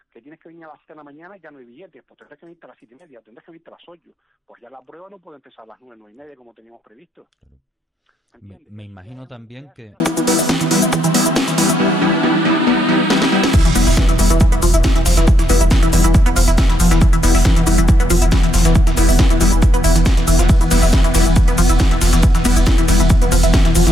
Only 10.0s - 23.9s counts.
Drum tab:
CC |----------------|----------------|x---------------|----------------|
RD |----------------|----------------|----------------|----------------|
HH |xxooxxoxxxoxxxox|----------------|xxoo-xoxxxoxxxox|xxoxxxoxxxoxxxox|
SH |xx-xxx-xxx-xxx-x|----------------|xxxxxxxxxxxxx-xx|xxxxxxxxxxxxx-xx|
SD |----o-------o---|------------oo-o|---oo-------o-oo|-o--o-------oo-o|
BD |o---o---o---o---|----------------|o---o---o---o---|o---o---o---o---|

CC |----------------|----------------|----------------|----------------|
RD |----------------|----------------|x-x-x-x-x-x-x-x-|x-x-x-x-x-x-x-x-|
HH |xxoo-xoxxxoxxxox|xxoo-xoxxxoxxxox|xxoo-xoxxxoxxxox|xxoxxxoxxxoxxxox|
SH |xxxxxxxxxxxxx-xx|xxxxxxxxxxxxx-xx|xxxxxxxxxxxxx-xx|xxxxxxxxxxxxx-xx|
SD |---oo-------o-oo|-o--o-------oo-o|---oo-------o-oo|-o--o-------oo-o|
BD |o---o---o---o---|o---o---o---o---|o---o---o---o---|o---o---o---o---|